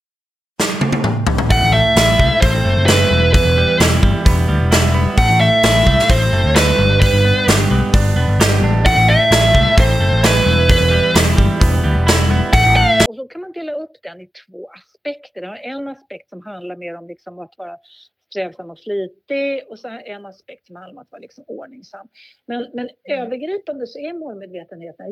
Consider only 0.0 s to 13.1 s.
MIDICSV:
0, 0, Header, 1, 5, 480
1, 0, Start_track
1, 0, Tempo, 459418
1, 1577, Time_signature, 4, 2, 24, 8
1, 13644, End_track
2, 0, Start_track
2, 0, Title_t, "Lead electric guitar"
2, 0, Program_c, 0, 29
2, 1583, Note_on_c, 0, 78, 84
2, 1807, Note_off_c, 0, 78, 0
2, 1812, Note_on_c, 0, 76, 87
2, 2492, Note_off_c, 0, 76, 0
2, 2517, Note_on_c, 0, 72, 75
2, 2987, Note_off_c, 0, 72, 0
2, 2991, Note_on_c, 0, 71, 67
2, 3449, Note_off_c, 0, 71, 0
2, 3482, Note_on_c, 0, 71, 68
2, 3935, Note_off_c, 0, 71, 0
2, 5414, Note_on_c, 0, 78, 97
2, 5645, Note_off_c, 0, 78, 0
2, 5649, Note_on_c, 0, 76, 90
2, 6371, Note_on_c, 0, 72, 84
2, 6393, Note_off_c, 0, 76, 0
2, 6848, Note_off_c, 0, 72, 0
2, 6852, Note_on_c, 0, 71, 72
2, 7299, Note_off_c, 0, 71, 0
2, 7319, Note_on_c, 0, 71, 67
2, 7772, Note_off_c, 0, 71, 0
2, 9257, Note_on_c, 0, 78, 97
2, 9501, Note_off_c, 0, 78, 0
2, 9505, Note_on_c, 0, 76, 88
2, 10178, Note_off_c, 0, 76, 0
2, 10243, Note_on_c, 0, 72, 87
2, 10718, Note_off_c, 0, 72, 0
2, 10722, Note_on_c, 0, 71, 72
2, 11156, Note_off_c, 0, 71, 0
2, 11194, Note_on_c, 0, 71, 64
2, 11632, Note_off_c, 0, 71, 0
2, 13093, Note_on_c, 0, 78, 93
2, 13331, Note_off_c, 0, 78, 0
2, 13335, Note_on_c, 0, 76, 94
2, 13644, Note_off_c, 0, 76, 0
2, 13644, End_track
3, 0, Start_track
3, 0, Title_t, "Clean electric guitar"
3, 0, Program_c, 1, 27
3, 1574, Note_on_c, 1, 45, 62
3, 1821, Note_on_c, 1, 57, 50
3, 2054, Note_on_c, 1, 64, 64
3, 2286, Note_off_c, 1, 57, 0
3, 2298, Note_on_c, 1, 57, 54
3, 2536, Note_on_c, 1, 60, 61
3, 2755, Note_off_c, 1, 57, 0
3, 2767, Note_on_c, 1, 57, 59
3, 2775, Note_off_c, 1, 45, 0
3, 3006, Note_off_c, 1, 64, 0
3, 3010, Note_on_c, 1, 64, 65
3, 3246, Note_on_c, 1, 40, 62
3, 3252, Note_off_c, 1, 57, 0
3, 3256, Note_off_c, 1, 60, 0
3, 3479, Note_off_c, 1, 40, 0
3, 3491, Note_on_c, 1, 40, 62
3, 3737, Note_on_c, 1, 55, 51
3, 3959, Note_off_c, 1, 64, 0
3, 3964, Note_on_c, 1, 64, 60
3, 4196, Note_off_c, 1, 55, 0
3, 4209, Note_on_c, 1, 55, 62
3, 4443, Note_on_c, 1, 59, 60
3, 4670, Note_off_c, 1, 55, 0
3, 4683, Note_on_c, 1, 55, 53
3, 4693, Note_off_c, 1, 40, 0
3, 4913, Note_off_c, 1, 64, 0
3, 4925, Note_on_c, 1, 64, 72
3, 5153, Note_off_c, 1, 59, 0
3, 5166, Note_on_c, 1, 59, 63
3, 5408, Note_off_c, 1, 55, 0
3, 5410, Note_off_c, 1, 59, 0
3, 5410, Note_off_c, 1, 64, 0
3, 5415, Note_on_c, 1, 45, 66
3, 5654, Note_on_c, 1, 57, 59
3, 5894, Note_on_c, 1, 64, 64
3, 6124, Note_off_c, 1, 57, 0
3, 6137, Note_on_c, 1, 57, 60
3, 6378, Note_on_c, 1, 60, 60
3, 6601, Note_off_c, 1, 57, 0
3, 6613, Note_on_c, 1, 57, 53
3, 6614, Note_off_c, 1, 45, 0
3, 6835, Note_off_c, 1, 64, 0
3, 6848, Note_on_c, 1, 64, 72
3, 7086, Note_on_c, 1, 43, 59
3, 7090, Note_off_c, 1, 64, 0
3, 7093, Note_off_c, 1, 57, 0
3, 7095, Note_off_c, 1, 60, 0
3, 7316, Note_off_c, 1, 43, 0
3, 7329, Note_on_c, 1, 43, 60
3, 7576, Note_on_c, 1, 59, 51
3, 7813, Note_on_c, 1, 67, 62
3, 8042, Note_off_c, 1, 59, 0
3, 8055, Note_on_c, 1, 59, 53
3, 8291, Note_on_c, 1, 62, 62
3, 8517, Note_off_c, 1, 59, 0
3, 8529, Note_on_c, 1, 59, 57
3, 8531, Note_off_c, 1, 43, 0
3, 8763, Note_off_c, 1, 67, 0
3, 8776, Note_on_c, 1, 67, 70
3, 9011, Note_off_c, 1, 62, 0
3, 9024, Note_on_c, 1, 62, 61
3, 9251, Note_off_c, 1, 59, 0
3, 9251, Note_on_c, 1, 45, 61
3, 9255, Note_off_c, 1, 67, 0
3, 9258, Note_off_c, 1, 62, 0
3, 9502, Note_on_c, 1, 57, 55
3, 9730, Note_on_c, 1, 64, 64
3, 9954, Note_off_c, 1, 57, 0
3, 9966, Note_on_c, 1, 57, 62
3, 10209, Note_on_c, 1, 60, 60
3, 10440, Note_off_c, 1, 57, 0
3, 10453, Note_off_c, 1, 45, 0
3, 10453, Note_on_c, 1, 57, 53
3, 10688, Note_off_c, 1, 64, 0
3, 10692, Note_on_c, 1, 64, 70
3, 10924, Note_on_c, 1, 40, 64
3, 10932, Note_off_c, 1, 60, 0
3, 10934, Note_off_c, 1, 57, 0
3, 11153, Note_off_c, 1, 40, 0
3, 11166, Note_on_c, 1, 40, 63
3, 11401, Note_on_c, 1, 55, 55
3, 11641, Note_off_c, 1, 64, 0
3, 11646, Note_on_c, 1, 64, 66
3, 11867, Note_off_c, 1, 55, 0
3, 11880, Note_on_c, 1, 55, 60
3, 12119, Note_on_c, 1, 59, 58
3, 12355, Note_off_c, 1, 55, 0
3, 12367, Note_on_c, 1, 55, 58
3, 12371, Note_off_c, 1, 40, 0
3, 12595, Note_off_c, 1, 64, 0
3, 12608, Note_on_c, 1, 64, 72
3, 12840, Note_off_c, 1, 59, 0
3, 12853, Note_on_c, 1, 59, 69
3, 13088, Note_on_c, 1, 45, 65
3, 13092, Note_off_c, 1, 55, 0
3, 13092, Note_off_c, 1, 64, 0
3, 13095, Note_off_c, 1, 59, 0
3, 13338, Note_on_c, 1, 57, 56
3, 13579, Note_on_c, 1, 64, 68
3, 13644, Note_off_c, 1, 45, 0
3, 13644, Note_off_c, 1, 57, 0
3, 13644, Note_off_c, 1, 64, 0
3, 13644, End_track
4, 0, Start_track
4, 0, Title_t, "Picked electric bass"
4, 0, Program_c, 2, 34
4, 1575, Note_on_c, 2, 33, 85
4, 1666, Note_off_c, 2, 33, 0
4, 1702, Note_on_c, 2, 33, 67
4, 1881, Note_off_c, 2, 33, 0
4, 2046, Note_on_c, 2, 33, 67
4, 2231, Note_off_c, 2, 33, 0
4, 2296, Note_on_c, 2, 36, 79
4, 2386, Note_off_c, 2, 36, 0
4, 2532, Note_on_c, 2, 33, 73
4, 2715, Note_off_c, 2, 33, 0
4, 2774, Note_on_c, 2, 30, 75
4, 2865, Note_off_c, 2, 30, 0
4, 2896, Note_on_c, 2, 30, 67
4, 3167, Note_off_c, 2, 30, 0
4, 3250, Note_on_c, 2, 28, 72
4, 3523, Note_off_c, 2, 28, 0
4, 3608, Note_on_c, 2, 28, 73
4, 3791, Note_off_c, 2, 28, 0
4, 3972, Note_on_c, 2, 28, 67
4, 4154, Note_off_c, 2, 28, 0
4, 4212, Note_on_c, 2, 31, 82
4, 4303, Note_off_c, 2, 31, 0
4, 4456, Note_on_c, 2, 28, 85
4, 4637, Note_off_c, 2, 28, 0
4, 4692, Note_on_c, 2, 38, 81
4, 4783, Note_off_c, 2, 38, 0
4, 4815, Note_on_c, 2, 28, 69
4, 5266, Note_off_c, 2, 28, 0
4, 5409, Note_on_c, 2, 33, 91
4, 5501, Note_off_c, 2, 33, 0
4, 5533, Note_on_c, 2, 33, 71
4, 5714, Note_off_c, 2, 33, 0
4, 5889, Note_on_c, 2, 33, 71
4, 6072, Note_off_c, 2, 33, 0
4, 6131, Note_on_c, 2, 36, 85
4, 6223, Note_off_c, 2, 36, 0
4, 6370, Note_on_c, 2, 33, 79
4, 6552, Note_off_c, 2, 33, 0
4, 6614, Note_on_c, 2, 30, 78
4, 6704, Note_off_c, 2, 30, 0
4, 6736, Note_on_c, 2, 38, 69
4, 7006, Note_off_c, 2, 38, 0
4, 7093, Note_on_c, 2, 31, 81
4, 7364, Note_off_c, 2, 31, 0
4, 7452, Note_on_c, 2, 31, 71
4, 7633, Note_off_c, 2, 31, 0
4, 7815, Note_on_c, 2, 31, 71
4, 7995, Note_off_c, 2, 31, 0
4, 8054, Note_on_c, 2, 35, 84
4, 8144, Note_off_c, 2, 35, 0
4, 8294, Note_on_c, 2, 31, 82
4, 8474, Note_off_c, 2, 31, 0
4, 8525, Note_on_c, 2, 28, 74
4, 8618, Note_off_c, 2, 28, 0
4, 8653, Note_on_c, 2, 31, 69
4, 8743, Note_off_c, 2, 31, 0
4, 8772, Note_on_c, 2, 31, 75
4, 8989, Note_off_c, 2, 31, 0
4, 9008, Note_on_c, 2, 33, 67
4, 9227, Note_off_c, 2, 33, 0
4, 9252, Note_on_c, 2, 33, 90
4, 9343, Note_off_c, 2, 33, 0
4, 9368, Note_on_c, 2, 33, 69
4, 9551, Note_off_c, 2, 33, 0
4, 9727, Note_on_c, 2, 33, 71
4, 9910, Note_off_c, 2, 33, 0
4, 9977, Note_on_c, 2, 36, 85
4, 10066, Note_off_c, 2, 36, 0
4, 10219, Note_on_c, 2, 33, 74
4, 10398, Note_off_c, 2, 33, 0
4, 10454, Note_on_c, 2, 30, 75
4, 10544, Note_off_c, 2, 30, 0
4, 10582, Note_on_c, 2, 33, 70
4, 10850, Note_off_c, 2, 33, 0
4, 10934, Note_on_c, 2, 28, 79
4, 11205, Note_off_c, 2, 28, 0
4, 11289, Note_on_c, 2, 28, 67
4, 11472, Note_off_c, 2, 28, 0
4, 11654, Note_on_c, 2, 28, 75
4, 11835, Note_off_c, 2, 28, 0
4, 11894, Note_on_c, 2, 31, 83
4, 11985, Note_off_c, 2, 31, 0
4, 12136, Note_on_c, 2, 28, 80
4, 12317, Note_off_c, 2, 28, 0
4, 12374, Note_on_c, 2, 38, 75
4, 12465, Note_off_c, 2, 38, 0
4, 12490, Note_on_c, 2, 28, 70
4, 12944, Note_off_c, 2, 28, 0
4, 13094, Note_on_c, 2, 33, 91
4, 13185, Note_off_c, 2, 33, 0
4, 13223, Note_on_c, 2, 33, 75
4, 13402, Note_off_c, 2, 33, 0
4, 13585, Note_on_c, 2, 33, 77
4, 13644, Note_off_c, 2, 33, 0
4, 13644, End_track
5, 0, Start_track
5, 0, Title_t, "Drums"
5, 623, Note_on_c, 9, 38, 54
5, 727, Note_off_c, 9, 38, 0
5, 848, Note_on_c, 9, 48, 68
5, 953, Note_off_c, 9, 48, 0
5, 966, Note_on_c, 9, 48, 68
5, 1071, Note_off_c, 9, 48, 0
5, 1086, Note_on_c, 9, 47, 67
5, 1191, Note_off_c, 9, 47, 0
5, 1322, Note_on_c, 9, 43, 82
5, 1427, Note_off_c, 9, 43, 0
5, 1446, Note_on_c, 9, 43, 88
5, 1551, Note_off_c, 9, 43, 0
5, 1570, Note_on_c, 9, 46, 42
5, 1573, Note_on_c, 9, 36, 93
5, 1675, Note_off_c, 9, 46, 0
5, 1678, Note_off_c, 9, 36, 0
5, 2051, Note_on_c, 9, 46, 45
5, 2059, Note_on_c, 9, 38, 96
5, 2155, Note_off_c, 9, 46, 0
5, 2163, Note_off_c, 9, 38, 0
5, 2293, Note_on_c, 9, 36, 66
5, 2397, Note_off_c, 9, 36, 0
5, 2532, Note_on_c, 9, 46, 41
5, 2533, Note_on_c, 9, 36, 89
5, 2637, Note_off_c, 9, 46, 0
5, 2638, Note_off_c, 9, 36, 0
5, 3007, Note_on_c, 9, 46, 45
5, 3015, Note_on_c, 9, 38, 94
5, 3111, Note_off_c, 9, 46, 0
5, 3120, Note_off_c, 9, 38, 0
5, 3493, Note_on_c, 9, 36, 95
5, 3493, Note_on_c, 9, 46, 44
5, 3597, Note_off_c, 9, 36, 0
5, 3597, Note_off_c, 9, 46, 0
5, 3971, Note_on_c, 9, 46, 42
5, 3980, Note_on_c, 9, 38, 100
5, 4076, Note_off_c, 9, 46, 0
5, 4084, Note_off_c, 9, 38, 0
5, 4210, Note_on_c, 9, 36, 60
5, 4315, Note_off_c, 9, 36, 0
5, 4452, Note_on_c, 9, 36, 89
5, 4457, Note_on_c, 9, 46, 40
5, 4556, Note_off_c, 9, 36, 0
5, 4561, Note_off_c, 9, 46, 0
5, 4929, Note_on_c, 9, 46, 40
5, 4937, Note_on_c, 9, 38, 90
5, 5033, Note_off_c, 9, 46, 0
5, 5041, Note_off_c, 9, 38, 0
5, 5406, Note_on_c, 9, 46, 42
5, 5408, Note_on_c, 9, 36, 95
5, 5511, Note_off_c, 9, 46, 0
5, 5513, Note_off_c, 9, 36, 0
5, 5884, Note_on_c, 9, 46, 45
5, 5892, Note_on_c, 9, 38, 100
5, 5988, Note_off_c, 9, 46, 0
5, 5997, Note_off_c, 9, 38, 0
5, 6129, Note_on_c, 9, 36, 59
5, 6234, Note_off_c, 9, 36, 0
5, 6261, Note_on_c, 9, 38, 28
5, 6365, Note_off_c, 9, 38, 0
5, 6369, Note_on_c, 9, 36, 93
5, 6372, Note_on_c, 9, 46, 43
5, 6474, Note_off_c, 9, 36, 0
5, 6476, Note_off_c, 9, 46, 0
5, 6849, Note_on_c, 9, 46, 44
5, 6857, Note_on_c, 9, 38, 93
5, 6953, Note_off_c, 9, 46, 0
5, 6962, Note_off_c, 9, 38, 0
5, 7331, Note_on_c, 9, 36, 92
5, 7334, Note_on_c, 9, 46, 48
5, 7436, Note_off_c, 9, 36, 0
5, 7439, Note_off_c, 9, 46, 0
5, 7816, Note_on_c, 9, 46, 50
5, 7824, Note_on_c, 9, 38, 92
5, 7920, Note_off_c, 9, 46, 0
5, 7928, Note_off_c, 9, 38, 0
5, 8294, Note_on_c, 9, 36, 86
5, 8296, Note_on_c, 9, 46, 40
5, 8399, Note_off_c, 9, 36, 0
5, 8400, Note_off_c, 9, 46, 0
5, 8780, Note_on_c, 9, 46, 42
5, 8788, Note_on_c, 9, 38, 96
5, 8884, Note_off_c, 9, 46, 0
5, 8893, Note_off_c, 9, 38, 0
5, 9255, Note_on_c, 9, 36, 92
5, 9259, Note_on_c, 9, 46, 41
5, 9359, Note_off_c, 9, 36, 0
5, 9364, Note_off_c, 9, 46, 0
5, 9733, Note_on_c, 9, 46, 45
5, 9742, Note_on_c, 9, 38, 103
5, 9838, Note_off_c, 9, 46, 0
5, 9846, Note_off_c, 9, 38, 0
5, 9975, Note_on_c, 9, 36, 65
5, 10079, Note_off_c, 9, 36, 0
5, 10215, Note_on_c, 9, 36, 96
5, 10216, Note_on_c, 9, 46, 39
5, 10319, Note_off_c, 9, 36, 0
5, 10321, Note_off_c, 9, 46, 0
5, 10693, Note_on_c, 9, 46, 46
5, 10702, Note_on_c, 9, 38, 99
5, 10798, Note_off_c, 9, 46, 0
5, 10806, Note_off_c, 9, 38, 0
5, 11175, Note_on_c, 9, 36, 99
5, 11177, Note_on_c, 9, 46, 46
5, 11279, Note_off_c, 9, 36, 0
5, 11281, Note_off_c, 9, 46, 0
5, 11652, Note_on_c, 9, 46, 50
5, 11661, Note_on_c, 9, 38, 104
5, 11757, Note_off_c, 9, 46, 0
5, 11765, Note_off_c, 9, 38, 0
5, 11894, Note_on_c, 9, 36, 64
5, 11998, Note_off_c, 9, 36, 0
5, 12135, Note_on_c, 9, 36, 85
5, 12141, Note_on_c, 9, 46, 44
5, 12239, Note_off_c, 9, 36, 0
5, 12246, Note_off_c, 9, 46, 0
5, 12621, Note_on_c, 9, 46, 41
5, 12630, Note_on_c, 9, 38, 94
5, 12726, Note_off_c, 9, 46, 0
5, 12734, Note_off_c, 9, 38, 0
5, 13093, Note_on_c, 9, 46, 44
5, 13095, Note_on_c, 9, 36, 93
5, 13198, Note_off_c, 9, 46, 0
5, 13200, Note_off_c, 9, 36, 0
5, 13578, Note_on_c, 9, 46, 43
5, 13586, Note_on_c, 9, 38, 100
5, 13644, Note_off_c, 9, 38, 0
5, 13644, Note_off_c, 9, 46, 0
5, 13644, End_track
0, 0, End_of_file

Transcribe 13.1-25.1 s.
och så kan man dela upp den i två aspekter. Det har en aspekt som handlar mer om liksom att vara strävsam och flitig och så en aspekt som handlar om att vara liksom ordningsam. Men, men mm. övergripande så är målmedvetenheten